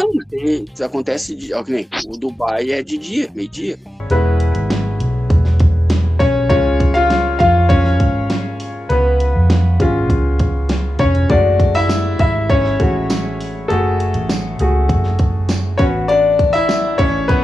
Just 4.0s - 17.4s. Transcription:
Already playing: grand piano G#3 B3 C#4 E4 C#5 E5
4.10 fingered electric bass E1, grand piano G#3 B3 E4 B4, closed hi-hat
4.40 closed hi-hat
4.55 fingered electric bass G#1, closed hi-hat
4.70 snare, closed hi-hat
5.00 fingered electric bass B1, closed hi-hat
5.30 fingered electric bass E1, kick, closed hi-hat
5.45 snare
5.59 kick, closed hi-hat
5.90 snare, closed hi-hat
6.19 fingered electric bass B1, grand piano C#4 C#5, kick, open hi-hat
6.49 fingered electric bass C#2, grand piano G#3 C#4 F4 C#5, kick, closed hi-hat
6.80 kick, closed hi-hat
6.94 grand piano F4 F5, closed hi-hat
7.10 snare, closed hi-hat
7.39 fingered electric bass F2, grand piano F4 F5, kick, closed hi-hat
7.69 grand piano C#4 C#5, kick, closed hi-hat
7.85 snare
8.00 fingered electric bass G#2, kick, closed hi-hat
8.30 snare, closed hi-hat
8.60 open hi-hat
8.89 fingered electric bass C#2, grand piano B3 B4, closed hi-hat
9.20 closed hi-hat
9.36 fingered electric bass F2
9.50 snare, closed hi-hat
9.80 fingered electric bass G#1, grand piano G#3 C#4 F4, kick, closed hi-hat
10.09 fingered electric bass C#2, kick, closed hi-hat
10.39 kick, closed hi-hat
10.69 snare, closed hi-hat
10.99 fingered electric bass F1, grand piano C#4 C#5, kick, open hi-hat
11.15 closed hi-hat
11.30 fingered electric bass F#1, grand piano G#3 A3 D4 F#4 D5, kick, closed hi-hat
11.60 kick, closed hi-hat
11.75 grand piano E4 E5, closed hi-hat
11.90 snare, closed hi-hat, tambourine
12.19 fingered electric bass G#1, grand piano E4 E5, kick, closed hi-hat
12.50 grand piano C#4 C#5, kick, closed hi-hat
12.65 snare
12.80 fingered electric bass A1, grand piano G#3 A3 F#4, kick, closed hi-hat
13.10 snare, closed hi-hat, tambourine
13.40 open hi-hat
13.68 fingered electric bass F#1, grand piano A3 F#4 G#4 A4, closed hi-hat
14.00 closed hi-hat
14.14 fingered electric bass A1, closed hi-hat
14.29 snare, closed hi-hat, tambourine
14.59 fingered electric bass C#2, grand piano A3 F#4 G#4, closed hi-hat
14.89 fingered electric bass F#1, kick, closed hi-hat
15.04 snare
15.19 kick, closed hi-hat
15.49 snare, closed hi-hat, tambourine
15.78 fingered electric bass A1, grand piano B3 C#4 F#4 C#5, kick, open hi-hat
16.08 grand piano D4 D5, closed hi-hat
16.39 kick, closed hi-hat
16.53 grand piano E4 E5, closed hi-hat
16.69 snare, closed hi-hat, tambourine
16.98 fingered electric bass A1, grand piano C#4 C#5, kick, closed hi-hat
17.28 grand piano B3 B4, kick, closed hi-hat

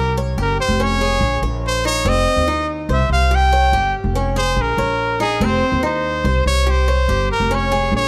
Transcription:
Already playing: upright bass C2, cuban tres G4, trumpet A#4
0.17 cuban tres C#5
0.38 upright bass G1, cuban tres G4, trumpet A#4
0.60 trumpet C5
0.68 upright bass F1
0.80 cuban tres C#4, trumpet C#5
1.01 cuban tres G#4
1.21 upright bass A#1
1.42 upright bass A#1, cuban tres C#5
1.67 trumpet C5
1.85 cuban tres D#4, trumpet C#5
2.05 upright bass F1, cuban tres C4, trumpet D#5
2.36 upright bass D#2
2.48 cuban tres D#4
2.89 upright bass C2, cuban tres C5
2.93 trumpet E5
3.10 upright bass C2, trumpet F5
3.31 cuban tres G4, trumpet G5
3.53 cuban tres C#5
3.72 upright bass G1, cuban tres G4
4.04 upright bass F1
4.16 cuban tres C#4
4.36 cuban tres G#4, trumpet C5
4.56 upright bass A#1
4.61 trumpet A#4
4.78 upright bass A#1, cuban tres C#5
5.20 cuban tres D#4, trumpet G#4
5.41 upright bass F1, cuban tres C4, trumpet C5
5.72 upright bass D#2
5.83 cuban tres D#4, trumpet C5
6.24 upright bass C2, cuban tres C5
6.46 upright bass C2, trumpet C#5
6.67 cuban tres G4, trumpet C5
6.88 cuban tres C#5
7.08 upright bass G1, cuban tres G4
7.32 trumpet A#4
7.40 upright bass F1
7.51 cuban tres C#4, trumpet C#5
7.72 cuban tres G#4
7.92 upright bass A#1
7.97 trumpet C#5

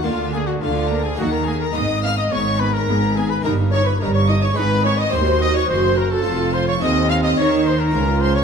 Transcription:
0.03 double bass section D2, cello section D3, harpsichord D3 A#3 F4, viola section A#3, trumpet F4, violin section F4 F5
0.33 viola section A#3, violin section G#4 G#5, trumpet G#4
0.47 violin section F#4 F#5, trumpet F#4
0.61 double bass section D2, cello section D3, harpsichord D3, viola section A#3, violin section F4 F5, trumpet F4
0.90 viola section A#3, violin section A#4 A#5, trumpet A#4
1.04 violin section G#4 G#5, trumpet G#4
1.14 harpsichord A#3 D#4
1.18 double bass section D#2, cello section D#3, harpsichord D#3, viola section A#3, trumpet F#4, violin section F#4 F#5
1.32 trumpet A#4, violin section A#4 A#5
1.46 viola section A#3, trumpet G#4, violin section G#4 G#5
1.60 trumpet A#4, violin section A#4 A#5
1.71 harpsichord B3 D#4, trumpet D#5
1.75 double bass section G#1, harpsichord G#2, cello section G#2, viola section B3, violin section D#5 D#6
2.03 viola section B3, trumpet F5, violin section F5 F6
2.18 trumpet D#5, violin section D#5 D#6
2.31 double bass section G#1, harpsichord G#2, cello section G#2, viola section B3, trumpet C#5, violin section C#5 C#6
2.60 viola section B3, violin section B4 B5, trumpet B4
2.74 violin section A#4 A#5, trumpet A#4
2.88 double bass section G#1, cello section G#2, harpsichord G#2, viola section B3
3.16 viola section B3, violin section G#4 G#5, trumpet G#4
3.30 trumpet B4, violin section B4 B5
3.41 double bass section G1, cello section G2, harpsichord A#3 D#4, viola section D#4, violin section A#4 A#5, trumpet A#4
3.45 harpsichord G2
3.72 viola section D#4, violin section C#5 C#6, trumpet C#5
3.86 violin section B4 B5, trumpet B4
4.00 double bass section G1, cello section G2, harpsichord G2, viola section D#4, violin section A#4 A#5, trumpet A#4
4.14 violin section C#5 C#6, trumpet C#5
4.28 viola section D#4, trumpet D#5, violin section D#5 D#6
4.43 trumpet C#5, violin section C#5 C#6
4.53 harpsichord G#3 D#4, viola section D#4, trumpet B4, violin section B4 B5
4.57 double bass section G#1, cello section G#2, harpsichord G#2
4.85 viola section D#4, violin section C#5 C#6, trumpet C#5
4.99 trumpet D#5, violin section D#5 D#6
5.09 harpsichord C4 D#4 F#4, viola section F#4, trumpet C5, violin section C5 C6
5.13 double bass section D#2, cello section D#2, harpsichord D#2
5.41 trumpet D#5, violin section D#5 D#6
5.55 trumpet C#5, violin section C#5 C#6
5.69 double bass section F#1, harpsichord F#2, cello section F#2, violin section C5 C6, trumpet C5
5.97 violin section A#4 A#5, trumpet A#4
6.12 violin section A4 A5, trumpet A4
6.22 double bass section F1, harpsichord C4 F4, viola section F4
6.26 cello section F2, harpsichord F2
6.54 violin section C5 C6, trumpet C5
6.67 trumpet C#5, violin section C#5 C#6
6.78 double bass section D#2, cello section D#2, harpsichord A3 C4 F4, viola section C4, violin section D#5, trumpet D#5
6.83 harpsichord D#2, violin section D#6
7.10 violin section F5 F6, trumpet F5
7.23 trumpet D#5, violin section D#5 D#6
7.38 double bass section D#2, harpsichord D#3, cello section D#3, viola section D#4, trumpet C#5, violin section C#5 C#6
7.66 trumpet C5, violin section C5 C6
7.79 trumpet A#4, violin section A#4 A#5
7.90 double bass section C#2, harpsichord A#3 F4, viola section F4
7.95 cello section C#2, harpsichord C#2
8.21 trumpet C5, violin section C5 C6
8.35 trumpet C#5, violin section C#5 C#6

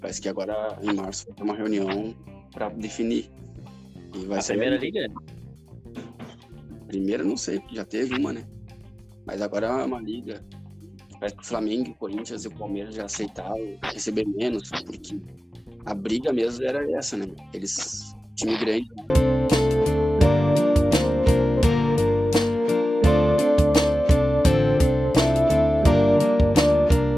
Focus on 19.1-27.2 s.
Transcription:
Already playing: synth keys A3 D4 F4 C5, soft synth lead C5
19.15 fingered electric bass C2, steel-string acoustic guitar C4 D4 A4, kick, closed hi-hat
19.49 fingered electric bass C2, steel-string acoustic guitar F3 C4 D4 A4, soft synth lead A4, snare, closed hi-hat
19.71 closed hi-hat
19.85 fingered electric bass D2, steel-string acoustic guitar C4 D4 A4, closed hi-hat
20.19 fingered electric bass G1, steel-string acoustic guitar G2 D3 F3 A#3 D4 A#4, synth keys G3 D4 F4, kick, closed hi-hat
20.23 synth keys A#4, soft synth lead D5
20.55 steel-string acoustic guitar F3 A#3 D4 A#4, closed hi-hat
20.76 fingered electric bass G1, kick, closed hi-hat
20.91 fingered electric bass D2, steel-string acoustic guitar F3 A#3 D4 A#4, soft synth lead C5, snare, closed hi-hat
21.26 fingered electric bass C2, steel-string acoustic guitar F3 A#3 D4 A#4, kick, closed hi-hat
21.57 soft synth lead C5
21.63 fingered electric bass A#1, steel-string acoustic guitar G2 D3 F3 A#3 D4 A#4, soft synth lead A#4, kick, closed hi-hat
21.97 fingered electric bass G1, steel-string acoustic guitar F3 A#3 D4 A#4, closed hi-hat
22.32 steel-string acoustic guitar F3 A#3 D4 A#4, soft synth lead A#4, snare, closed hi-hat
22.68 steel-string acoustic guitar F3 A#3 D4 A#4, closed hi-hat
23.02 fingered electric bass D2, steel-string acoustic guitar D3 F3 C4 D4 A4, synth keys A3 D4 F4, soft synth lead D5, kick, closed hi-hat
23.07 synth keys C5
23.38 steel-string acoustic guitar C4 D4 A4, closed hi-hat
23.58 fingered electric bass D2, kick, closed hi-hat
23.74 steel-string acoustic guitar F3 C4 D4 A4, snare, closed hi-hat
24.09 fingered electric bass C2, steel-string acoustic guitar C4 D4 A4, soft synth lead D5, kick, closed hi-hat
24.44 fingered electric bass A1, steel-string acoustic guitar D3 F3 C4 D4 A4, soft synth lead C5, kick, closed hi-hat
24.80 fingered electric bass C2, steel-string acoustic guitar C4 D4 A4, kick, closed hi-hat
25.14 fingered electric bass C2, steel-string acoustic guitar F3 C4 D4 A4, soft synth lead E5, snare, closed hi-hat
25.36 closed hi-hat
25.50 fingered electric bass D2, steel-string acoustic guitar C4 D4 A4, closed hi-hat
25.83 fingered electric bass G1, steel-string acoustic guitar G2 D3 F3 A#3 D4 A#4, synth keys G3 D4 F4, soft synth lead D5, kick, closed hi-hat
25.88 synth keys A#4
26.20 steel-string acoustic guitar F3 A#3 D4 A#4, closed hi-hat
26.40 fingered electric bass G1, kick
26.55 fingered electric bass D2, steel-string acoustic guitar F3 A#3 D4 A#4, soft synth lead D5, snare, closed hi-hat
26.89 fingered electric bass C2, steel-string acoustic guitar F3 A#3 D4 A#4, soft synth lead A#4, kick, closed hi-hat

